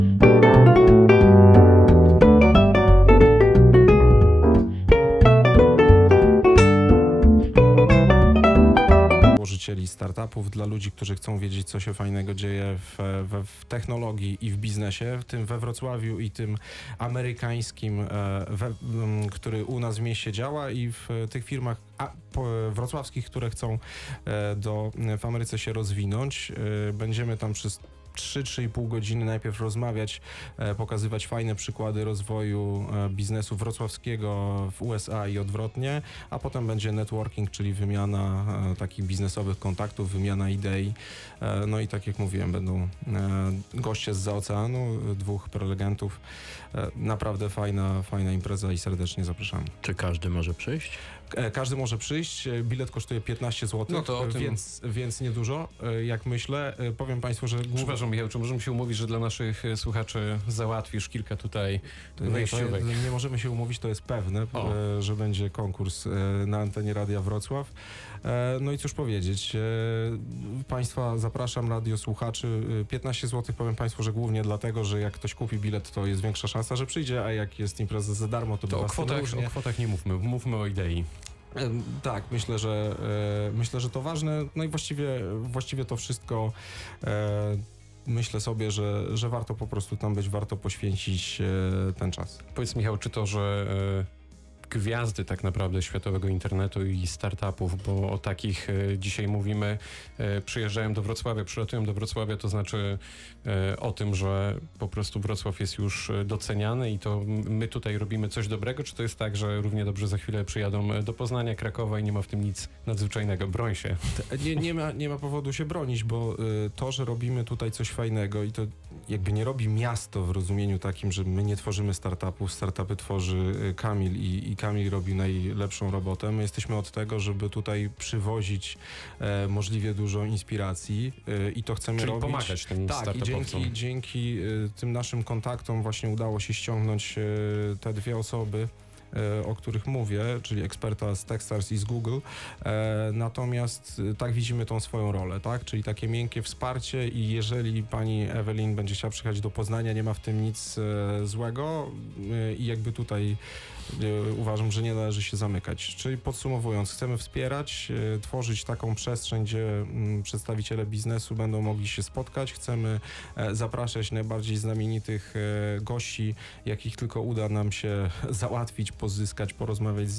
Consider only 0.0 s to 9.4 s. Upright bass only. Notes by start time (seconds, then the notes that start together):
Already playing: G2
0.20 A#2
0.54 B2
0.75 muted upright bass stroke
0.87 A2
1.21 G2
1.54 F#2
1.88 E2
2.21 D2
2.54 G1
2.88 F#1
3.21 A1
3.55 B1
3.88 C#2
3.99 B1
4.10 G#1
4.21 D#2
4.55 F#2
4.88 C#3
5.09 muted upright bass stroke
5.21 B2
5.54 E2
5.88 F#2
6.22 D2
6.42 muted upright bass stroke
6.56 G2
6.89 E2
7.22 D2
7.42 muted upright bass stroke
7.55 B1
7.89 C2
8.22 D2
8.55 D2
8.76 muted upright bass stroke
8.88 E2
9.22 A2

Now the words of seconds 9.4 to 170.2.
założycieli startupów, dla ludzi, którzy chcą wiedzieć, co się fajnego dzieje w, w technologii i w biznesie, w tym we Wrocławiu i tym amerykańskim, e, we, który u nas w mieście działa i w tych firmach a, po, wrocławskich, które chcą e, do, w Ameryce się rozwinąć. E, Będziemy tam przez 3-3,5 godziny najpierw rozmawiać, e, pokazywać fajne przykłady rozwoju e, biznesu wrocławskiego w USA i odwrotnie, a potem będzie networking, czyli wymiana e, takich biznesowych kontaktów, wymiana idei. No i tak jak mówiłem, będą goście z oceanu, dwóch prelegentów. Naprawdę fajna, fajna impreza i serdecznie zapraszamy. Czy każdy może przyjść? Każdy może przyjść. Bilet kosztuje 15 zł, No to więc, więc niedużo, jak myślę. Powiem Państwu, że głównie Przepraszam, Michał, czy możemy się umówić, że dla naszych y, słuchaczy załatwisz kilka tutaj Nie, wejściówek? nie możemy się umówić, to jest pewne, O. e, że będzie konkurs e, na antenie Radia Wrocław. E, No i cóż powiedzieć, e, Państwa zapraszam, radio słuchaczy. E, 15 zł powiem Państwu, że głównie dlatego, że jak ktoś kupi bilet, to jest większa szansa, że przyjdzie, a jak jest impreza za darmo, to, To o kwotach, o kwotach nie mówmy, mówmy o idei. E, Tak, myślę, że e, myślę, że to ważne. No i właściwie, właściwie to wszystko. E, myślę sobie, że, że warto po prostu tam być, warto poświęcić e, ten czas. Powiedz Michał, czy to, że y, gwiazdy tak naprawdę światowego internetu i startupów, bo o takich y, dzisiaj mówimy, y, przyjeżdżają do Wrocławia, przylatują do Wrocławia, to znaczy y, o tym, że po prostu Wrocław jest już doceniany i to my tutaj robimy coś dobrego, czy to jest tak, że równie dobrze za chwilę przyjadą do Poznania, Krakowa i nie ma w tym nic nadzwyczajnego? Broń się. Nie, nie, ma, nie ma powodu się bronić, bo to, że robimy tutaj coś fajnego i to jakby nie robi miasto w rozumieniu takim, że my nie tworzymy startupów, startupy tworzy y, Kamil i, i Kamil robi najlepszą robotę. My jesteśmy od tego, żeby tutaj przywozić e, możliwie dużo inspiracji y, i to chcemy Czyli robić. pomagać tym Tak, i dzięki, dzięki y, tym naszym kontaktom właśnie udało się ściągnąć te dwie osoby o których mówię, czyli eksperta z Techstars i z Google. E, Natomiast y, tak widzimy tą swoją rolę, tak? Czyli takie miękkie wsparcie i jeżeli pani Ewelin będzie chciała przyjechać do Poznania, nie ma w tym nic e, złego i jakby tutaj uważam, że nie należy się zamykać. Czyli podsumowując, chcemy wspierać, tworzyć taką przestrzeń, gdzie mm, przedstawiciele biznesu będą mogli się spotkać. Chcemy e, zapraszać najbardziej znamienitych e, gości, jakich tylko uda nam się załatwić, pozyskać, porozmawiać z